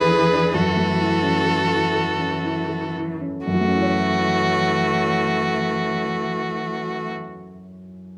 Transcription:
0.00 0.50 E2 medium
0.00 3.19 E3 medium
0.00 0.57 A3 soft
0.00 0.32 D4 soft
0.00 0.11 E4 soft
0.00 0.55 G#4 medium
0.00 0.57 A4 soft
0.00 0.56 B4 medium
0.11 0.45 E4 soft
0.32 0.54 D4 soft
0.54 3.42 F#2 soft
0.54 2.93 F#4 soft
0.54 2.94 A4 medium
0.76 1.12 A3 soft
0.99 1.36 E4 soft
1.23 1.60 C#4 soft
1.46 1.83 A4 soft
1.70 2.08 E4 soft
1.94 2.33 A4 soft
2.19 2.58 C#4 soft
2.44 2.84 E4 soft
2.69 3.10 A4 soft
2.94 3.36 E4 soft
3.21 3.47 C#4 soft
3.46 7.12 F#2 soft
3.46 7.12 E3 medium
3.46 7.11 A3 soft
3.46 7.12 F#4 medium
3.54 7.19 F#3 soft
3.61 7.26 A3 soft
3.68 7.33 C#4 soft
3.75 7.40 E4 soft
3.82 7.47 C#5 soft

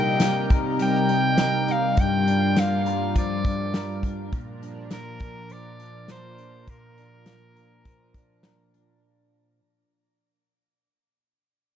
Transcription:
0.00 1.95 C3 medium
0.00 1.97 C3 medium
0.00 4.28 G3 medium
0.00 0.21 A#3 soft
0.00 1.08 D#4 medium
0.00 1.94 D#4 medium
0.00 0.50 A#4 medium
0.00 4.28 A#4 medium
0.00 0.54 G5 medium
0.20 2.57 A#3 soft
0.20 snare medium
0.20 closed hi-hat medium
0.50 1.39 A#4 medium
0.50 kick medium
0.50 closed hi-hat soft
0.79 3.15 G3 medium
0.79 1.73 G5 loud
0.79 closed hi-hat medium
1.09 1.67 D#4 medium
1.09 closed hi-hat soft
1.38 2.86 A#4 medium
1.38 snare loud
1.38 closed hi-hat medium
1.68 2.03 D#4 medium
1.68 2.02 F5 medium
1.68 closed hi-hat soft
1.97 4.30 G2 medium
1.97 4.32 G2 medium
1.97 4.30 F4 medium
1.97 2.61 G5 loud
1.97 kick medium
1.97 closed hi-hat medium
2.28 3.44 D4 medium
2.28 closed hi-hat medium
2.56 4.91 A#3 medium
2.56 3.16 F5 medium
2.56 snare medium
2.56 closed hi-hat medium
2.86 3.74 A#4 medium
2.86 closed hi-hat soft
3.16 5.50 F3 medium
3.16 4.01 D5 medium
3.16 kick medium
3.16 closed hi-hat medium
3.44 4.04 D4 medium
3.44 kick medium
3.44 closed hi-hat soft
3.74 5.21 A#4 medium
3.74 snare loud
3.74 closed hi-hat soft
4.03 4.62 D4 medium
4.03 kick medium
4.03 closed hi-hat soft
4.32 8.99 A#2 medium
4.32 6.68 A#2 medium
4.32 8.99 F3 medium
4.32 8.99 D4 medium
4.32 8.99 A#4 medium
4.32 kick loud
4.32 closed hi-hat medium
4.62 5.79 D4 medium
4.62 closed hi-hat soft
4.90 7.27 A#3 soft
4.90 5.54 A#4 medium
4.90 snare loud
4.90 closed hi-hat medium
5.20 6.09 A#4 medium
5.20 kick medium
5.20 closed hi-hat soft
5.49 7.85 F3 medium
5.49 6.10 D5 loud
5.49 closed hi-hat soft
5.80 6.39 D4 medium
5.80 closed hi-hat soft
6.08 7.56 A#4 medium
6.08 6.71 C5 medium
6.08 snare medium
6.08 closed hi-hat medium
6.38 6.98 D4 soft
6.38 closed hi-hat soft
6.67 9.59 A#2 medium
6.67 8.45 A#4 medium
6.67 kick medium
6.67 closed hi-hat medium
6.98 8.15 D4 soft
6.98 closed hi-hat soft
7.26 9.59 A#3 soft
7.26 snare medium
7.26 closed hi-hat medium
7.56 8.44 A#4 soft
7.56 closed hi-hat soft
7.85 9.59 F3 medium
7.85 kick medium
7.85 closed hi-hat medium
8.14 8.73 D4 soft
8.14 kick medium
8.14 closed hi-hat soft
8.43 9.59 A#4 soft
8.43 snare medium
8.43 closed hi-hat medium
8.74 9.59 D4 medium
8.74 closed hi-hat soft

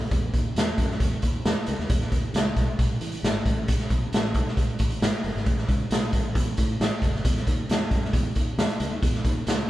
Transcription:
0.11 0.28 E2 loud
0.11 kick loud
0.11 closed hi-hat medium
0.34 0.51 D#2 medium
0.34 kick medium
0.34 closed hi-hat medium
0.55 0.72 E2 medium
0.55 snare loud
0.55 closed hi-hat loud
0.78 0.95 F#2 medium
0.78 kick medium
0.78 closed hi-hat medium
0.91 snare soft
1.00 1.17 E2 medium
1.00 kick medium
1.00 closed hi-hat medium
1.22 1.40 D#2 medium
1.22 kick medium
1.22 closed hi-hat medium
1.45 1.53 E2 medium
1.45 snare loud
1.45 closed hi-hat medium
1.66 1.76 C#2 medium
1.66 closed hi-hat medium
1.79 1.87 D#2 medium
1.79 snare soft
1.90 2.06 E2 loud
1.90 kick loud
1.90 closed hi-hat medium
2.01 snare soft
2.12 2.29 D#2 medium
2.12 kick medium
2.12 closed hi-hat medium
2.34 2.51 C#2 medium
2.34 snare loud
2.34 closed hi-hat medium
2.57 2.73 B1 medium
2.57 kick medium
2.57 closed hi-hat medium
2.79 2.96 B1 medium
2.79 kick medium
2.79 closed hi-hat medium
3.01 3.18 E3 medium
3.01 closed hi-hat medium
3.12 closed hi-hat medium
3.23 3.40 G#1 loud
3.23 snare loud
3.23 closed hi-hat medium
3.46 3.79 A1 medium
3.46 kick medium
3.46 closed hi-hat medium
3.68 kick loud
3.68 closed hi-hat loud
3.80 snare soft
3.90 4.07 B1 medium
3.90 kick medium
3.90 closed hi-hat medium
4.12 4.35 A1 medium
4.12 snare loud
4.12 closed hi-hat medium
4.34 4.57 B1 medium
4.34 kick medium
4.34 closed hi-hat medium
4.48 snare soft
4.57 4.74 C#2 medium
4.57 kick loud
4.57 closed hi-hat medium
4.79 4.96 A1 medium
4.79 kick medium
4.79 closed hi-hat medium
4.90 closed hi-hat medium
5.02 5.10 G#1 medium
5.02 snare loud
5.02 closed hi-hat medium
5.24 5.33 F#1 medium
5.24 open hi-hat medium
5.35 5.44 G#1 medium
5.35 snare soft
5.46 5.63 A1 medium
5.46 kick loud
5.46 closed hi-hat medium
5.58 snare soft
5.69 5.85 C#2 medium
5.69 kick medium
5.69 closed hi-hat medium
5.91 6.08 B1 medium
5.91 snare loud
5.91 closed hi-hat medium
6.13 6.35 A1 medium
6.13 kick medium
6.13 closed hi-hat medium
6.35 6.52 E2 medium
6.35 kick medium
6.35 closed hi-hat medium
6.57 6.75 A2 medium
6.57 kick medium
6.57 closed hi-hat medium
6.80 6.88 A1 medium
6.80 snare loud
6.80 closed hi-hat medium
7.02 7.19 F#1 medium
7.02 kick medium
7.02 closed hi-hat medium
7.16 snare soft
7.25 7.42 E2 loud
7.25 kick loud
7.25 closed hi-hat medium
7.37 snare soft
7.47 7.64 D#2 medium
7.47 kick medium
7.47 closed hi-hat medium
7.69 7.86 E2 medium
7.69 snare loud
7.69 closed hi-hat medium
7.91 8.08 F#2 medium
7.91 kick medium
7.91 closed hi-hat medium
8.05 snare soft
8.13 8.30 E2 loud
8.13 kick loud
8.13 closed hi-hat medium
8.35 8.53 D#2 medium
8.35 kick medium
8.35 closed hi-hat medium
8.58 8.66 E2 medium
8.58 snare loud
8.58 closed hi-hat medium
8.69 closed hi-hat soft
8.80 8.89 C#2 medium
8.80 closed hi-hat medium
8.91 9.00 D#2 medium
9.02 9.19 E2 medium
9.02 kick loud
9.02 closed hi-hat medium
9.14 snare soft
9.25 9.42 D#2 medium
9.25 kick medium
9.25 closed hi-hat medium
9.47 9.64 C#2 medium
9.47 snare loud
9.47 closed hi-hat medium

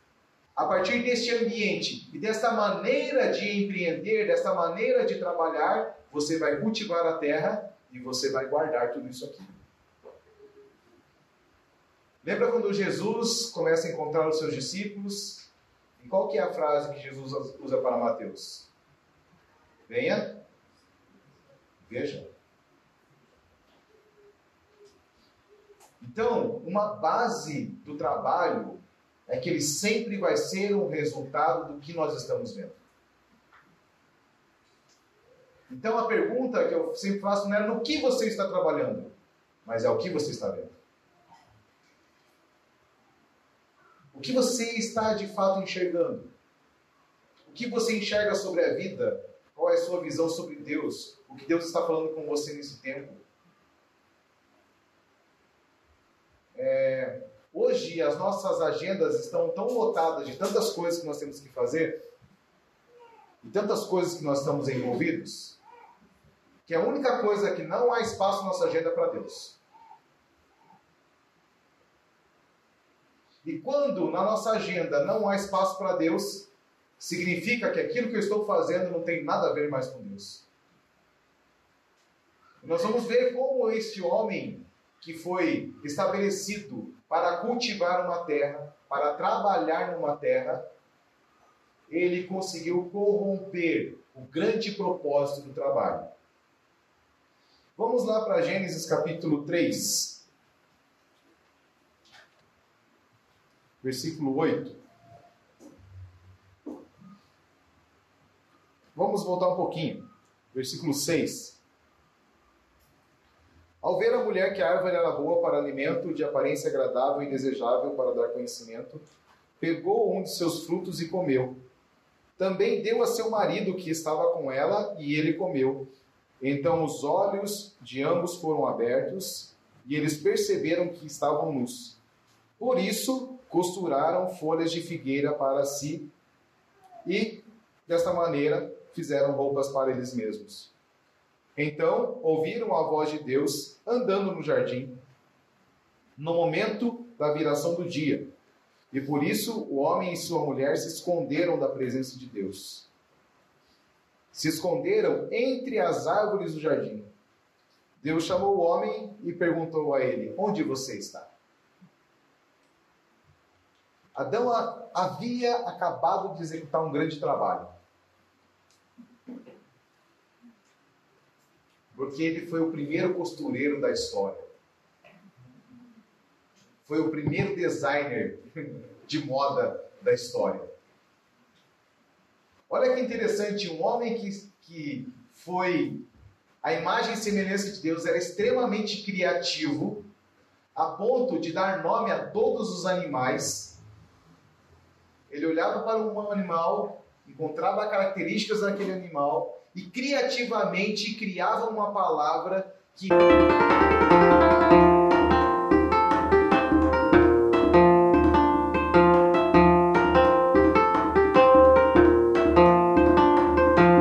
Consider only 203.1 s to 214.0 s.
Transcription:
203.10 204.63 A#2 medium
203.10 204.09 F3 medium
203.10 203.49 C4 medium
203.10 203.36 A#4 medium
203.10 203.49 C5 medium
203.10 203.29 E5 medium
203.10 203.36 F5 medium
203.10 203.63 G5 medium
203.20 203.39 D5 medium
203.30 204.16 E5 medium
203.30 djembe bass medium
203.40 204.51 D5 medium
203.40 djembe slap soft
203.40 djembe tone medium
203.49 205.17 D4 medium
203.49 204.68 C5 medium
203.60 203.97 A#4 medium
203.70 203.90 A4 medium
203.70 djembe slap medium
203.80 204.20 G4 medium
203.80 djembe slap soft
203.80 djembe bass medium
203.91 204.10 A4 medium
203.91 djembe slap soft
204.01 205.11 A#4 medium
204.01 djembe tone medium
204.10 204.69 F3 medium
204.10 205.17 A4 medium
204.10 djembe slap medium
204.21 205.62 G4 medium
204.31 204.50 F4 medium
204.31 djembe bass medium
204.41 204.60 E4 medium
204.50 206.02 F4 medium
204.61 206.17 E4 medium
204.61 djembe slap soft
204.61 djembe tone medium
204.71 207.05 F3 medium
204.71 djembe bass medium
204.81 djembe slap soft
205.11 205.98 A#4 medium
205.11 djembe slap medium
205.21 djembe tone medium
205.21 djembe bass medium
205.31 206.51 C4 medium
205.41 djembe slap medium
205.51 djembe slap soft
205.71 206.31 G4 medium
205.71 djembe bass medium
205.81 djembe tone soft
205.92 206.99 A4 medium
206.11 djembe slap medium
206.21 djembe slap soft
206.21 djembe bass medium
206.31 207.73 G4 medium
206.31 djembe slap soft
206.41 djembe tone medium
206.51 208.32 C4 medium
206.51 207.71 C5 medium
206.51 djembe slap medium
206.72 djembe bass medium
206.82 djembe slap medium
206.93 208.20 A#4 medium
207.02 djembe slap soft
207.02 djembe tone medium
207.12 209.47 A#2 medium
207.12 djembe bass medium
207.22 djembe slap medium
207.43 djembe slap soft
207.53 208.56 E5 medium
207.53 djembe slap medium
207.63 djembe slap soft
207.63 djembe tone medium
207.63 djembe bass medium
207.74 208.93 F3 medium
207.93 djembe slap soft
208.14 208.74 C5 medium
208.14 djembe bass medium
208.24 djembe slap soft
208.24 djembe tone medium
208.34 210.02 D4 medium
208.34 djembe slap soft
208.54 djembe bass soft
208.74 209.93 C5 medium
208.74 djembe bass soft
208.94 209.53 F3 medium
208.94 209.94 F5 medium
208.94 djembe bass medium
209.14 djembe slap medium
209.34 210.38 E5 medium
209.34 djembe slap medium
209.54 211.88 F3 medium
209.54 djembe bass medium
209.95 210.81 A#4 medium
209.95 djembe slap medium
210.04 djembe tone medium
210.04 djembe bass medium
210.15 211.35 C4 medium
210.25 djembe slap medium
210.35 djembe slap soft
210.55 211.15 G4 medium
210.55 djembe bass medium
210.64 djembe slap soft
210.64 djembe tone soft
210.75 211.82 A4 medium
210.95 djembe slap medium
211.05 djembe slap soft
211.05 djembe bass soft
211.15 212.57 G4 medium
211.15 djembe slap soft
211.25 djembe tone soft
211.34 213.16 C4 medium
211.34 212.54 C5 medium
211.34 djembe slap medium
211.55 djembe bass medium
211.65 djembe slap soft
211.76 213.03 A#4 medium
211.85 djembe slap soft
211.85 djembe tone soft
211.95 214.00 A#2 medium
211.95 djembe bass medium
212.05 djembe slap soft
212.35 213.40 E5 medium
212.35 djembe slap medium
212.45 djembe tone medium
212.45 djembe bass soft
212.56 213.76 F3 medium
212.66 djembe slap medium
212.76 djembe slap soft
212.96 213.57 C5 medium
212.96 djembe bass medium
213.06 djembe slap soft
213.06 djembe tone medium
213.17 214.00 D4 medium
213.37 djembe slap medium
213.47 djembe slap soft
213.47 djembe bass medium
213.57 214.00 C5 medium
213.57 djembe slap soft
213.67 djembe tone medium
213.77 214.00 F3 medium
213.77 214.00 F5 medium
213.77 djembe slap medium

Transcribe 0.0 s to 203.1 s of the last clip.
a partir deste ambiente e desta maneira de empreender, desta maneira de trabalhar, você vai cultivar a terra e você vai guardar tudo isso aqui. Lembra quando Jesus começa a encontrar os seus discípulos? E qual que é a frase que Jesus usa para Mateus? Venha Veja. Então, uma base do trabalho é que ele sempre vai ser um resultado do que nós estamos vendo. Então, a pergunta que eu sempre faço não é no que você está trabalhando, mas é o que você está vendo. O que você está de fato enxergando? O que você enxerga sobre a vida? Qual é a sua visão sobre Deus? O que Deus está falando com você nesse tempo? É, hoje as nossas agendas estão tão lotadas de tantas coisas que nós temos que fazer e tantas coisas que nós estamos envolvidos que a única coisa é que não há espaço na nossa agenda para Deus. E quando na nossa agenda não há espaço para Deus, significa que aquilo que eu estou fazendo não tem nada a ver mais com Deus. Nós vamos ver como este homem que foi estabelecido para cultivar uma terra, para trabalhar numa terra, ele conseguiu corromper o grande propósito do trabalho. Vamos lá para Gênesis capítulo 3, versículo 8. Vamos voltar um pouquinho. Versículo 6. Ao ver a mulher que a árvore era boa para alimento, de aparência agradável e desejável para dar conhecimento, pegou um de seus frutos e comeu. Também deu a seu marido que estava com ela, e ele comeu. Então os olhos de ambos foram abertos, e eles perceberam que estavam nus. Por isso, costuraram folhas de figueira para si, e, desta maneira, fizeram roupas para eles mesmos. Então ouviram a voz de Deus andando no jardim, no momento da viração do dia. E por isso o homem e sua mulher se esconderam da presença de Deus. Se esconderam entre as árvores do jardim. Deus chamou o homem e perguntou a ele: Onde você está? Adão havia acabado de executar um grande trabalho. porque ele foi o primeiro costureiro da história. Foi o primeiro designer de moda da história. Olha que interessante, um homem que, que foi a imagem e semelhança de Deus, era extremamente criativo, a ponto de dar nome a todos os animais. Ele olhava para um animal, encontrava características daquele animal e criativamente criava uma palavra que